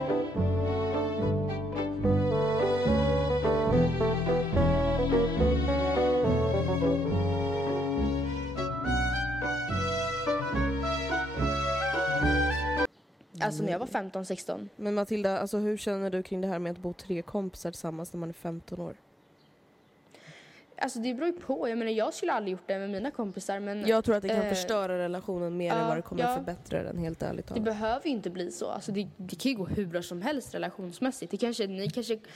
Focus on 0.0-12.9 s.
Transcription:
Already playing: D2 G2 B3 D4 E4 G4
0.09 D3 B3 D4 G4 B4
0.36 F#1 F#2 A3 D4
0.65 C4 F#4
0.93 D4 A4 C5
1.20 G1 G2 B4
1.49 B3 G4
1.76 D4 G4 A4 B4
2.04 G1 G2 B3 B4
2.31 D3 A3
2.60 B3 D4 G4 B4
2.88 D2 C#4 G4
3.16 B3
3.30 B3
3.44 D3 A3 D4 G4 B4
3.71 E1 E2 E3 B3 G4
4.00 A3 E4
4.27 B3 E4 G4 B4
4.55 E1 E2 E3 C#4 E4
4.84 C#4
4.98 B3
5.12 A#3 C#4 F#4 A#4
5.39 D2 D3 B3 F#4
5.68 C#4 D4
5.96 B3 D4 F#4 B4
6.25 E1 E2 E3 A3 C#5
6.53 G3 C#4
6.68 F#3
6.82 E3 C#4 G4 B4
7.04 D3
7.11 F#1 F#2 C#3 A#4
7.41 C#3
7.70 C#4 F#4 A#4
7.99 C#2 F#4 C#5
8.28 A#3 B4
8.57 C#3 C#4 F#4 C#5 E5
8.68 B2
8.72 B3
8.77 D4
8.81 F#4 F#5
8.85 B1 B2 F#5
9.13 G5
9.42 D4 B4 F#5
9.70 F#1 F#2 B4 E5
10.27 D4 B4 D5
10.37 C#3
10.42 A#3 B4
10.46 E4
10.51 F#4 C#5
10.55 C#2 C#3 A#4 C#5
10.83 E5
11.11 E4 A#4 F#5
11.39 C#2 C#3 C#5 E5
11.81 G5
11.95 E4 A#4 F#5
12.06 D3
12.11 B3
12.15 D4
12.20 D3 F#4 B4 G5
12.24 D2
12.51 A5
12.78 D4 B4 G5

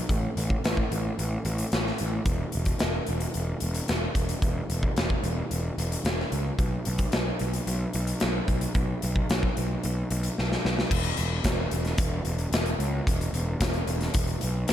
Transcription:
0.09 A1, kick, closed hi-hat
0.37 A1, closed hi-hat
0.50 kick
0.64 A1, snare, closed hi-hat
0.77 kick
0.91 A1, closed hi-hat
1.19 A1, closed hi-hat
1.45 A1, closed hi-hat
1.58 closed hi-hat
1.72 A1, snare, closed hi-hat
1.87 snare
1.98 A1, closed hi-hat
2.25 E1, kick, closed hi-hat
2.52 E1, closed hi-hat
2.65 kick, closed hi-hat
2.79 E1, snare, closed hi-hat
3.06 E1, closed hi-hat
3.20 closed hi-hat
3.34 E1, closed hi-hat
3.60 E1, closed hi-hat
3.74 closed hi-hat
3.88 E1, snare, closed hi-hat
4.15 E1, kick, closed hi-hat
4.29 closed hi-hat
4.42 E1, kick, closed hi-hat
4.70 E1, closed hi-hat
4.83 kick
4.97 E1, snare, closed hi-hat
5.10 kick
5.23 E1, closed hi-hat
5.51 E1, closed hi-hat
5.78 E1, closed hi-hat
5.92 closed hi-hat
6.05 E1, snare, closed hi-hat
6.20 snare
6.32 C#2, closed hi-hat
6.58 B1, kick, closed hi-hat
6.85 B1, closed hi-hat
6.98 kick, closed hi-hat
7.12 B1, snare, closed hi-hat
7.39 B1, closed hi-hat
7.53 closed hi-hat
7.67 B1, closed hi-hat
7.93 B1, closed hi-hat
8.07 closed hi-hat
8.20 B1, snare, closed hi-hat
8.48 B1, kick, closed hi-hat
8.61 closed hi-hat
8.75 B1, kick, closed hi-hat
9.02 B1, closed hi-hat
9.16 kick
9.29 B1, snare, closed hi-hat
9.43 kick
9.57 B1, closed hi-hat
9.83 B1, closed hi-hat
10.10 B1, closed hi-hat
10.23 closed hi-hat
10.38 B1, snare
10.52 snare
10.65 B1, snare
10.79 snare
10.91 E1, kick, crash
11.04 closed hi-hat
11.17 E1, closed hi-hat
11.44 E1, kick, snare, closed hi-hat
11.71 E1, closed hi-hat
11.85 snare, closed hi-hat
11.98 E1, kick, closed hi-hat
12.25 E1, closed hi-hat
12.38 closed hi-hat
12.52 E1, snare, closed hi-hat
12.66 closed hi-hat
12.79 C#2, closed hi-hat
13.07 E1, kick, closed hi-hat
13.21 closed hi-hat
13.33 E1, closed hi-hat
13.61 E1, kick, snare, closed hi-hat
13.74 closed hi-hat
13.87 E1, closed hi-hat
14.01 snare, closed hi-hat
14.14 E1, kick, closed hi-hat
14.28 closed hi-hat
14.41 B1, closed hi-hat
14.68 snare, closed hi-hat

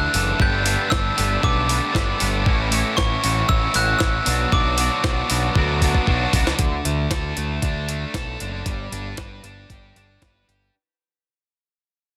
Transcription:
Already playing: D3 E3 A3 D4 A4 F#6
0.14 F#1 D3 E3 A3 D4 A4, open hi-hat
0.38 G1 G2 D3 G3 A3 B3 D4 A4 B4 G6, kick
0.64 G2 D3 G3 A3 B3 D4 A4 B4, open hi-hat
0.90 G1 G2 D3 G3 A3 D4 A4 B4 E6, kick, snare
1.15 G1 G2 D3 G3 A3 B3 D4 A4 B4, open hi-hat
1.42 B1 G2 D3 G3 A3 B3 D4 A4 B4 D6, kick
1.67 G2 D3 G3 A3 B3 D4 A4 B4, open hi-hat
1.92 G1 G2 D3 G3 A3 B3 D4 A4, kick, snare
1.97 B4
2.19 G1 G2 D3 G3 A3 B3 D4 A4 B4, open hi-hat
2.45 A1 A2 E3 A3 C#4 E4 F#4 C#5, kick
2.70 A2 E3 A3 C#4 E4 F#4 C#5, open hi-hat
2.97 A1 A2 E3 A3 E4 F#4 C#5 C#6, kick, snare
3.23 A1 A2 E3 A3 C#4 E4 F#4 C#5, open hi-hat
3.49 A1 E3 A3 C#4 E4 F#4 C#5 E6, kick
3.73 A1 A2 E3 A3 C#4 E4 F#4 C#5 F#6, open hi-hat
3.99 A1 A2 E3 A3 E4 F#4 C#5 E6, kick, snare
4.25 B1 B2 F#3 B3 D4 F#4 D5, open hi-hat
4.52 B1 B2 F#3 B3 D4 F#4 D5 D6, kick
4.78 B2 F#3 B3 D4 F#4 D5, open hi-hat
5.03 B1 B2 F#3 B3 D4 F#4 D5, kick, snare
5.30 B1 B2 F#3 B3 D4 F#4 D5, open hi-hat
5.55 D2 B2 F#3 B3 D4 F#4 D5, kick
5.81 B2 F#3 B3 D4 F#4 D5, kick, open hi-hat
5.94 kick
6.06 B1 B2 F#3 B3 D4 F#4 D5, kick
6.32 C#2 B2 F#3 B3 D4 F#4, kick, open hi-hat
6.36 D5
6.47 snare
6.59 D2 D3, kick, closed hi-hat
6.85 D2 A3, closed hi-hat
7.11 D2 A4, kick, snare, closed hi-hat
7.37 D2 A3, closed hi-hat
7.62 D2 D4, kick, closed hi-hat
7.89 A3, closed hi-hat
8.14 B1 A4, kick, snare, closed hi-hat
8.40 F#1 D4, closed hi-hat
8.66 G1 G3, kick, closed hi-hat
8.92 G1 D4, closed hi-hat
9.17 G1 B4, kick, snare, closed hi-hat
9.43 G1 D4, closed hi-hat
9.70 G1 G4, kick, closed hi-hat
9.96 G1 D4, closed hi-hat
10.22 G1 B4, kick, snare, closed hi-hat
10.48 G1 G4, closed hi-hat

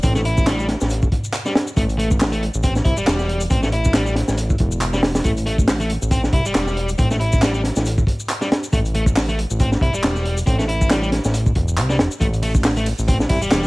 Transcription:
0.03 A1 C4, kick, closed hi-hat, shaker
0.15 A3, snare, shaker
0.25 E4, closed hi-hat
0.37 kick, shaker
0.47 G3, snare, clap, closed hi-hat, shaker
0.59 G3, shaker
0.68 snare, closed hi-hat
0.81 A1, snare, shaker
0.90 closed hi-hat, shaker
1.02 kick, shaker
1.12 kick, closed hi-hat
1.24 shaker
1.34 clap, closed hi-hat, shaker
1.46 G3, snare, shaker
1.55 snare, closed hi-hat
1.67 shaker
1.77 A1 A3, kick, closed hi-hat, shaker
1.89 closed hi-hat, shaker
1.98 A3, closed hi-hat
2.11 kick, shaker
2.20 snare, clap, open hi-hat, shaker
2.32 A3, closed hi-hat, shaker
2.43 closed hi-hat
2.54 A1, shaker
2.63 C4, kick, closed hi-hat, shaker
2.76 snare, shaker
2.85 C2 E4, kick, closed hi-hat
2.97 E1 G3, shaker
3.07 E1, snare, clap, closed hi-hat, shaker
3.19 snare, shaker
3.29 closed hi-hat
3.41 closed hi-hat, shaker
3.50 A1 C4, kick, closed hi-hat, shaker
3.63 A3, snare, shaker
3.72 E4, closed hi-hat
3.85 kick, shaker
3.94 G3, snare, clap, closed hi-hat, shaker
4.06 G3, shaker
4.15 snare, closed hi-hat
4.28 A1, snare, shaker
4.38 closed hi-hat, shaker
4.50 kick, shaker
4.58 E1, kick, closed hi-hat
4.72 shaker
4.81 clap, closed hi-hat, shaker
4.93 G3, snare, shaker
5.03 snare, open hi-hat
5.15 snare, open hi-hat, shaker
5.24 A1 A3, kick, closed hi-hat, shaker
5.37 closed hi-hat, shaker
5.46 A3, closed hi-hat
5.58 kick, shaker
5.68 snare, clap, open hi-hat, shaker
5.80 A3, closed hi-hat, shaker
5.90 closed hi-hat
6.02 A1, shaker
6.11 C4, kick, closed hi-hat, shaker
6.24 snare, shaker
6.33 C2 E4, kick, closed hi-hat
6.46 E1 G3, shaker
6.55 E1, snare, clap, closed hi-hat, shaker
6.67 snare, shaker
6.77 closed hi-hat
6.89 closed hi-hat, shaker
6.98 A1 C4, kick, closed hi-hat, shaker
7.11 A3, snare, shaker
7.20 E4, closed hi-hat
7.33 kick, shaker
7.42 G3, snare, clap, closed hi-hat, shaker
7.54 G3, shaker
7.64 snare, closed hi-hat
7.76 A1, snare, shaker
7.86 closed hi-hat, shaker
7.98 kick, shaker
8.07 kick, closed hi-hat
8.20 shaker
8.29 clap, closed hi-hat, shaker
8.41 G3, snare, shaker
8.52 snare, closed hi-hat
8.64 shaker
8.73 A1 A3, kick, closed hi-hat, shaker
8.85 closed hi-hat, shaker
8.95 A3, closed hi-hat
9.06 kick, shaker
9.16 snare, clap, open hi-hat, shaker
9.29 A3, closed hi-hat, shaker
9.39 closed hi-hat
9.50 A1, shaker
9.60 C4, kick, closed hi-hat, shaker
9.72 snare, shaker
9.81 C2 E4, kick, closed hi-hat
9.94 E1 G3, shaker
10.04 E1, snare, clap, closed hi-hat, shaker
10.16 snare, shaker
10.25 closed hi-hat
10.38 closed hi-hat, shaker
10.46 A1 C4, kick, closed hi-hat, shaker
10.59 A3, snare, shaker
10.68 E4, closed hi-hat
10.81 kick, shaker
10.90 G3, snare, clap, closed hi-hat, shaker
11.02 G3, shaker
11.12 snare, closed hi-hat
11.24 A1, snare, shaker
11.34 closed hi-hat, shaker
11.46 kick, shaker
11.55 E1, kick, closed hi-hat
11.68 shaker
11.77 C2, clap, closed hi-hat, shaker
11.90 G3, snare, shaker
11.99 E1, snare, closed hi-hat
12.11 shaker
12.20 A1 A3, kick, closed hi-hat, shaker
12.33 closed hi-hat, shaker
12.43 A3, closed hi-hat, ride
12.55 kick, shaker
12.64 snare, clap, open hi-hat, shaker
12.76 A3, closed hi-hat, shaker
12.86 closed hi-hat, ride
12.99 A1, shaker
13.08 C4, kick, closed hi-hat, shaker
13.20 snare, shaker
13.29 C2 E4, kick, closed hi-hat, ride
13.42 E1 G3, shaker
13.52 E1, snare, clap, closed hi-hat, shaker

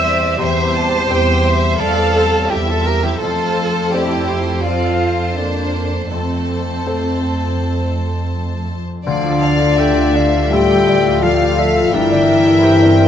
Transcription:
Already playing: E2 G3 C4 G4 C5 E5 E6
0.03 D5 E5 G5
0.20 C5 E5
0.38 E2 G3 C4 G4 C5 E5 G5 C6
0.58 C5 E5
0.73 E5 G5 A5
0.91 C5 E5
1.07 E2 C4 G4 C5 E5 G5
1.27 C5 E5
1.44 E5 G5
1.63 C5 E5
1.79 E2 A4 D5 E5 F5 G5 A5
1.98 C5 E5
2.17 C5 E5 G5
2.34 C5 E5
2.50 E2 E4 G4 E5 G5
2.67 F4 A4 C5 E5 A5
2.85 G4 A#4 E5 G5 A#5
3.03 F3 E4 G4 C5 E5 G5
3.09 C4
3.13 A4
3.18 F4 A4 C5 A5
3.22 F2 A3 C4 C5 A5
3.91 C4 E4 G4 A4 C5 D5 G5
4.25 C5
4.61 C4 F4 A4 C5 D5 F5
4.65 A5
4.99 C5
5.36 A#3 D4 D5
6.10 F2 A3 C4 A4 C5 A5
6.86 C4 A4 C5
9.05 D2 D3 F3 D4 A4 D5 F5
9.24 A3 F4
9.42 F4 D5 F5
9.60 F4 A4
9.78 A3 G4 A4 D5 E5 G5
9.97 F4
10.15 D5 F5 A5
10.34 F4 D6
10.51 A2 G3 F4 G4 D5 E5 G5 A5
10.70 F4 D6
10.87 F4 D5
11.05 F4 D5
11.21 F3 F4 G4 A4 D5 F5
11.41 A3 F4
11.58 F4 A4 D5 E5
11.76 A3 F4
11.93 G1 G2 E3 G3 E4 A#4 D5 E5 G5
12.12 D3 D4
12.28 G3 D4 A#4
12.46 D4 G4
12.62 C4 G4 A#4 C5
12.82 D4 D5
13.00 A#4 G5

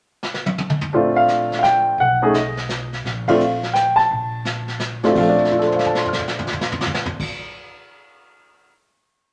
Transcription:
0.23 snare
0.34 snare
0.46 high tom
0.58 high tom
0.70 mid tom
0.81 floor tom
0.93 A#1 A3 C4 D4 F4, brush sweep
1.16 F5
1.28 snare, hi-hat pedal
1.52 snare
1.59 F5
1.63 G5, snare, hi-hat pedal
1.98 B1 F#5, brush sweep
2.22 A3 C#4 D#4 G#4
2.34 D#5, snare, hi-hat pedal
2.57 snare
2.69 snare, hi-hat pedal
2.93 snare
3.04 A#1, brush sweep, snare
3.28 A3 C4 D4 F4 F5, kick, ride
3.40 hi-hat pedal
3.63 snare
3.73 G5, snare, hi-hat pedal
3.96 A5, snare
4.10 A#1, brush sweep
4.45 snare, hi-hat pedal
4.68 snare
4.80 snare, hi-hat pedal
5.03 A#2 A3 C4 D4 F4, snare
5.12 A#1 F3, kick, crash
5.18 A3 F5
5.29 D4
5.38 floor tom
5.45 snare
5.51 F4, floor tom
5.59 A4, snare
5.67 C5
5.72 F5, floor tom
5.79 snare
5.85 A5, floor tom
5.95 C6, snare
6.05 F6, floor tom
6.13 snare
6.19 floor tom
6.28 snare
6.39 floor tom
6.47 snare
6.53 floor tom
6.61 snare
6.72 floor tom
6.81 snare
6.86 floor tom
6.94 snare
7.06 floor tom
7.20 kick, crash

